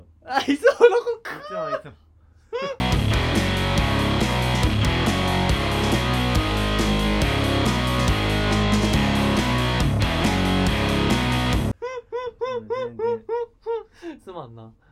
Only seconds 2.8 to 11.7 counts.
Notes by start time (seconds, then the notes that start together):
Already playing: B2 F#3 B3
2.92 C#1 C#2 G#2, kick, open hi-hat
3.13 E1 E2 B2 E3, kick, open hi-hat
3.34 F#1 F#2 C#3 F#3, snare, open hi-hat
3.57 open hi-hat
3.77 C#1 C#2 G#2 C#3, kick, open hi-hat
3.99 open hi-hat
4.20 B1 B2 F#3 B3, snare, open hi-hat
4.42 open hi-hat
4.54 snare
4.63 C#1 C#2 G#2, kick, open hi-hat
4.85 E1 E2 B2 E3, kick, open hi-hat
5.06 F#1 F#2 C#3 F#3, snare, open hi-hat
5.28 open hi-hat
5.49 C#1 C#2 G#2 C#3, kick, open hi-hat
5.71 open hi-hat
5.82 snare
5.92 B1 B2 F#3 B3, snare, open hi-hat
6.14 open hi-hat
6.35 G#1 G#2 D#3 G#3, kick, open hi-hat
6.57 open hi-hat
6.79 snare, open hi-hat
6.99 open hi-hat
7.22 C#1 C#2 G#2 C#3, kick, open hi-hat
7.44 open hi-hat
7.65 B1 B2 F#3 B3, snare, open hi-hat
7.87 open hi-hat
7.98 snare
8.08 G#1 G#2 D#3 G#3, kick, open hi-hat
8.30 open hi-hat
8.51 snare
8.72 snare
8.83 snare
8.93 C#1 C#2 G#2 C#3, kick, open hi-hat, splash
9.15 open hi-hat
9.37 B1 B2 F#3 B3, snare, open hi-hat
9.58 open hi-hat
9.80 C#1 C#2 G#2, kick, open hi-hat
10.01 E1 E2 B2 E3, kick, open hi-hat
10.22 F#1 F#2 C#3 F#3, snare, open hi-hat
10.45 open hi-hat
10.66 C#1 C#2 G#2 C#3, kick, open hi-hat
10.89 open hi-hat
11.09 B1 B2 F#3 B3, snare, open hi-hat
11.32 open hi-hat
11.53 C#1 C#2 G#2, kick, open hi-hat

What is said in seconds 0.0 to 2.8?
あいつものこつもいつも、